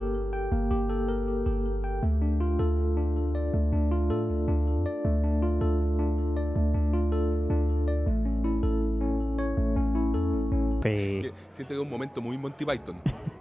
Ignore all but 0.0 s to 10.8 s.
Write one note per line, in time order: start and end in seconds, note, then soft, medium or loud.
0.00 0.48 G1 loud
0.00 0.14 A#3 medium
0.00 0.70 G4 medium
0.00 0.52 A4 medium
0.00 0.71 A#4 medium
0.33 1.46 G5 medium
0.52 0.70 G1 loud
0.52 1.65 A#3 loud
0.71 1.43 G1 loud
0.71 1.45 G4 medium
0.90 2.03 A4 medium
1.08 2.03 A#4 medium
1.46 2.00 G1 loud
1.46 2.03 G4 medium
1.84 2.03 G5 medium
2.03 2.57 D2 loud
2.03 3.16 A3 medium
2.22 2.96 D4 medium
2.40 3.54 F4 medium
2.59 3.50 D2 loud
2.59 3.73 A4 medium
2.97 3.71 D4 medium
3.35 4.48 D5 medium
3.54 3.72 D2 loud
3.54 4.67 A3 medium
3.73 4.12 D2 loud
3.73 4.47 D4 medium
3.91 5.05 F4 medium
4.10 4.31 A2 loud
4.10 5.23 A4 medium
4.29 4.47 D2 medium
4.48 4.78 D2 loud
4.48 5.22 D4 medium
4.77 4.85 F2 loud
4.86 5.99 D5 loud
5.05 5.59 D2 loud
5.05 6.18 A3 loud
5.24 5.98 D4 medium
5.42 6.56 F4 medium
5.61 6.52 D2 loud
5.61 6.74 A4 medium
5.99 6.73 D4 medium
6.37 7.50 D5 medium
6.56 6.74 D2 loud
6.56 7.69 A3 medium
6.74 7.47 D2 loud
6.74 7.49 D4 medium
6.93 8.07 F4 medium
7.12 8.07 A4 loud
7.50 8.04 D2 loud
7.50 8.06 D4 medium
7.88 8.06 D5 medium
8.06 8.61 A1 loud
8.06 9.20 A3 loud
8.25 9.00 C#4 medium
8.44 9.57 E4 medium
8.63 9.54 A1 loud
8.63 9.76 A4 medium
9.01 9.75 C#4 medium
9.39 10.52 C#5 medium
9.57 9.76 A1 loud
9.57 10.71 A3 medium
9.76 10.16 A1 loud
9.76 10.51 C#4 medium
9.95 10.82 E4 medium
10.14 10.34 E2 loud
10.14 10.82 A4 medium
10.33 10.51 A1 medium
10.52 10.82 A1 loud
10.52 10.82 C#4 medium